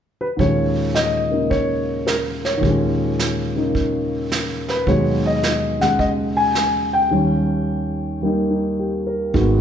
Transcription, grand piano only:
0.21 B4
0.37 D#2 A#2 G#3 C#5
0.42 C#4
0.95 D#5
1.30 C#3 A#3 D#4
1.50 C#5
2.07 A#4
2.45 C#5
2.58 D#2 A#2
2.65 G#3 C#4
3.55 C#3 A#3 D#4
4.69 B4
4.87 D#2 B2 F#3 G#3 C#5
5.26 D#5
5.80 C#3 G#3 F#5
5.99 D#5
6.37 G#5
6.93 G5
7.11 D#2 D#3 G3 C#4
8.22 G3 A#3 D#4
8.50 D#4
8.79 G4
9.07 A#4
9.34 D#3 G#3 B3 F#4

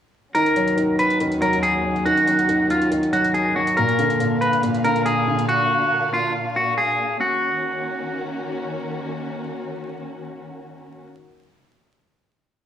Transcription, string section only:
0.35 D#2 D#3 C#4 F#4
3.78 A#2 A#3 D4 F5
7.20 D#3 A#3 C#4 F#4

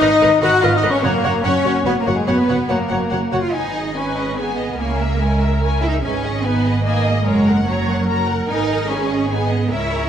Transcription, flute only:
Already playing: D#6
0.44 F#6
0.63 F6
0.77 D#6
0.90 C#6
1.05 A#5
1.46 C#6
1.86 B5
2.00 A#5
2.14 G#5
2.28 B5
2.69 A#5

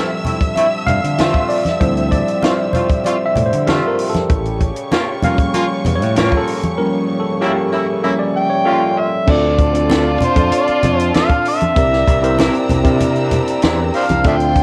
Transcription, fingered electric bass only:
0.89 G2
1.04 D3
1.81 D2
3.37 A2
3.53 D3
4.30 A1
5.87 E2
6.03 A2
9.28 D2
10.22 muted fingered electric bass stroke
10.36 F2
10.69 muted fingered electric bass stroke
10.84 F2
11.77 C2
12.08 C2
12.70 C2
12.85 C3
13.64 E2
14.10 C2
14.25 D2

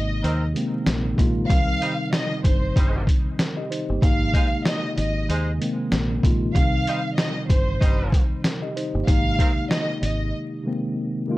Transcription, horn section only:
0.22 D#3 C4 A#4
1.81 G3 D#4 C5
2.75 G3 D#4 C5
4.33 G#3 D#4 C5
5.29 G#3 D#4 C5
6.87 G3 D#4 C5
7.81 G3 D#4 C5
9.39 D#3 C4 A#4

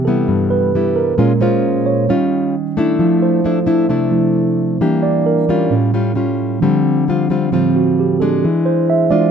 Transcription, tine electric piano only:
Already playing: C3 E3 B3 G4
0.05 A4
0.50 B4
0.96 A#4
1.18 A#2 G#3 C#4
1.41 C5
1.86 C#5
2.09 D#3 G3 C#4
2.99 F3 A3 E4
3.22 C5
3.47 A4
4.11 F3 A3 E4
4.80 E3 G3 D4
5.03 D5
5.26 A#4
5.70 A2 G3 C#4
6.60 D3 F3 C4
7.52 D3 F3 C4
7.76 F#4
8.00 G4
8.20 A4
8.44 G#4
8.66 C5
8.90 E5
9.10 E3 G#3 D4 D5

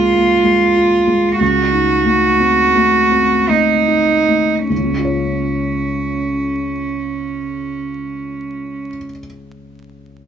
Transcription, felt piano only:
Already playing: C#2 G#3 A#3 F4
0.14 A#3
0.44 G#3
0.76 F4
1.07 G#3
1.40 C#2
1.73 D#4
2.05 A3
2.40 C4
2.76 A3
3.12 C4
3.49 A3
3.88 D#4
4.29 A3
4.70 C#2
4.77 C#3
4.84 G#3
4.91 C#4
4.98 F4
5.05 C#5

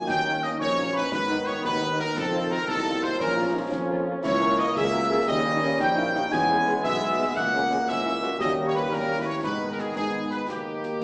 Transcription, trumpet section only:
0.09 G5
0.43 D#5
0.61 C#5
0.96 B4
1.13 B4
1.45 C#5
1.64 B4
1.99 A#4
2.16 A4
2.52 A#4
2.69 A4
3.03 C5
3.20 A#4
4.24 C#5
4.58 D#5
4.76 E5
5.27 D#5
5.80 G5
6.31 G#5
6.83 E5
7.35 F#5
7.88 E5
8.39 D#5
8.67 C#5
8.75 B4
8.94 A#4
9.19 B4
9.28 C#5
9.44 B4
9.70 A#4
9.80 G#4
9.97 G#4
10.31 B4
10.50 G4

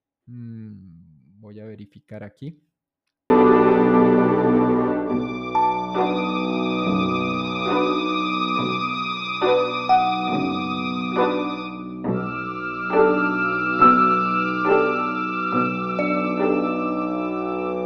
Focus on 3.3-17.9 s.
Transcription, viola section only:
Already playing: D4 G4
5.98 D4 F#4
7.70 D4 F#4
9.44 D4 F#4
11.19 D4 F#4
12.94 D4 G4
14.68 D4 G4
16.42 D4 G4

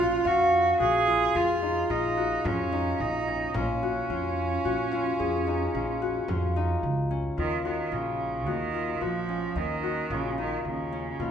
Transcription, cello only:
Already playing: F4
0.26 F#4
0.80 G#4
1.36 F4
1.90 D#4
2.46 C#4
3.00 D#4
3.56 C#4
7.38 D#3
7.64 D#3
7.92 C#3
8.47 D#3
9.01 F3
9.57 D#3
10.12 C#3
10.40 D#3
10.67 C#3
11.21 B2

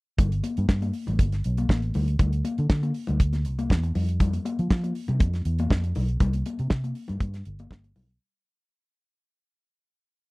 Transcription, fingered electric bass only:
0.19 G1
0.58 G2
0.69 G2
1.08 A1
1.19 G1
1.46 B1
1.69 A1
1.95 D2
2.20 D2
2.59 D3
2.70 D3
3.09 D2
3.20 D2
3.46 C2
3.70 E2
3.96 F2
4.59 F3
4.71 F3
5.09 C3
5.21 F2
5.45 E2
5.71 F2
5.96 B1
6.20 C2
6.59 C3
6.71 C3
7.09 G2
7.21 G2
7.47 G1
7.71 G1
7.96 B1

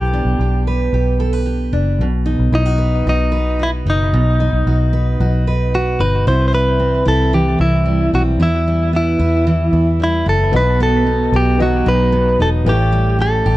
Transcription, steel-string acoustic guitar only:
Already playing: B3
0.13 D4
0.41 G4
0.67 B4
0.94 G4
1.20 A4
1.33 B4
1.46 G4
1.73 D4
2.01 B2
2.26 D#4
2.52 E4
2.66 F#4
2.78 B4
3.07 F#4
3.32 B4
3.59 F#4
3.86 D#4
4.14 B2
4.40 D#4
4.67 F#4
4.93 B4
5.20 F#4
5.47 B4
5.74 F#4
6.00 D#4
6.27 C3 E4
6.53 G3
6.80 C4
7.06 E4
7.33 E3
7.59 C4
7.86 G3
8.14 C4
8.40 E2 E4
8.68 G3
8.93 B3
9.19 E4
9.47 E3
9.73 B3
10.00 G3
10.26 B3
10.53 B2 F#4
10.80 B3
11.06 D#4
11.34 F#4
11.60 F#3
11.86 D#4
12.12 B3
12.40 D#4
12.66 A2 G4
12.92 G3
13.19 C#4
13.46 G4

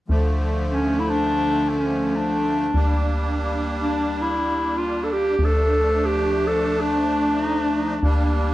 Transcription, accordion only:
0.08 D3 F3 A3
2.73 G3 A#3 D4
5.39 F3 A3 D4
8.02 G3 A#3 D4

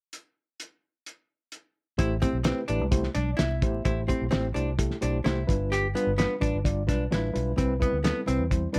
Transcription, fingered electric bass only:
1.99 A1
2.33 B1
2.69 A1
2.81 C2
3.16 B1
3.40 C2
3.62 A1
3.86 A1
4.22 B1
4.34 A1
4.56 C2
5.03 B1
5.26 C2
5.49 G1
6.07 G1
6.42 A1
6.54 G1
6.89 B1
7.12 A1
7.36 B1
7.58 C2
7.93 D2
8.28 C2
8.39 E2

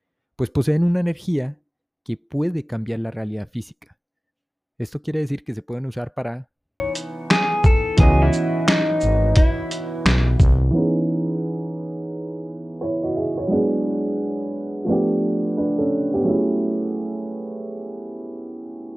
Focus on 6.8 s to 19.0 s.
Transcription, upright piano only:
Already playing: E3 B3 C#4 D#4 G#5
7.97 E3 B3 C#4
8.02 F#4 D#5
10.71 E3 B3 C#4
10.76 D#4 G#4
12.81 E4 C#5
13.03 F#4 D#5
13.16 G#4 E5
13.37 E4 C#5
13.47 F#3 G#3 B3
13.51 D4 G#4
14.85 F3 A3 B3
14.90 D4 G4
15.57 D4 B4
15.78 C#4 A4
16.14 B3 G4
16.23 F#3 A3 C#4
16.28 E4 G#4

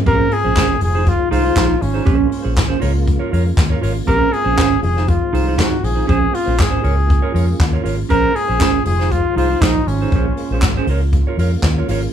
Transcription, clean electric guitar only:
0.06 C#4 G#4 C5
0.44 C#4 G#4 C5
0.55 C#4 G#4 C5
0.70 muted clean electric guitar stroke
0.81 muted clean electric guitar stroke
0.95 D#4 G#4 C5
1.06 muted clean electric guitar stroke
1.19 muted clean electric guitar stroke
1.31 D#4 G#4 C5
1.45 D#4 G#4 C5
1.56 D#4 G#4 C5
1.69 muted clean electric guitar stroke
1.81 muted clean electric guitar stroke
1.94 D#4 G#4 C5
2.05 C#4 G#4 C5
2.19 muted clean electric guitar stroke
2.30 muted clean electric guitar stroke
2.43 C#4 G#4 C5
2.55 muted clean electric guitar stroke
2.68 C#4 G#4 C5
2.80 F4 A#4 C#5
2.94 muted clean electric guitar stroke
3.06 muted clean electric guitar stroke
3.19 F4 A#4 C#5
3.32 F4 A#4 C#5
3.46 muted clean electric guitar stroke
3.58 muted clean electric guitar stroke
3.70 F4 A#4 C#5
3.82 F4 A#4 C#5
3.95 muted clean electric guitar stroke
4.07 C#4 G#4 C5
4.32 muted clean electric guitar stroke
4.44 C#4 G#4 C5
4.56 C#4 G#4 C5
4.71 muted clean electric guitar stroke
4.83 muted clean electric guitar stroke
4.97 D#4 G#4 C5
5.09 muted clean electric guitar stroke
5.21 muted clean electric guitar stroke
5.33 D#4 G#4 C5
5.47 D#4 G#4 C5
5.57 D#4 G#4 C5
5.71 muted clean electric guitar stroke
5.83 muted clean electric guitar stroke
5.95 D#4 G#4 C5
6.07 C#4 G#4 C5
6.21 muted clean electric guitar stroke
6.32 muted clean electric guitar stroke
6.46 C#4 G#4 C5
6.57 muted clean electric guitar stroke
6.70 C#4 G#4 C5
6.82 F4 A#4 C#5
6.97 muted clean electric guitar stroke
7.08 muted clean electric guitar stroke
7.22 F4 A#4 C#5
7.34 F4 A#4 C#5
7.47 muted clean electric guitar stroke
7.60 muted clean electric guitar stroke
7.73 F4 A#4 C#5
7.84 F4 A#4 C#5
7.97 muted clean electric guitar stroke
8.09 C#4 G#4 C5
8.35 muted clean electric guitar stroke
8.48 C#4 G#4 C5
8.60 C#4 G#4 C5
8.74 muted clean electric guitar stroke
8.85 muted clean electric guitar stroke
8.99 D#4 G#4 C5
9.12 muted clean electric guitar stroke
9.25 muted clean electric guitar stroke
9.36 D#4 G#4 C5
9.51 D#4 G#4 C5
9.61 D#4 G#4 C5
9.76 muted clean electric guitar stroke
9.88 muted clean electric guitar stroke
10.02 D#4 G#4 C5
10.14 C#4 G#4 C5
10.28 muted clean electric guitar stroke
10.40 muted clean electric guitar stroke
10.52 C#4 G#4 C5
10.77 C#4 G#4 C5
10.89 F4 A#4 C#5
11.03 muted clean electric guitar stroke
11.14 muted clean electric guitar stroke
11.27 F4 A#4 C#5
11.39 F4 A#4 C#5
11.52 muted clean electric guitar stroke
11.64 muted clean electric guitar stroke
11.78 F4 A#4 C#5
11.89 F4 A#4 C#5
12.03 muted clean electric guitar stroke

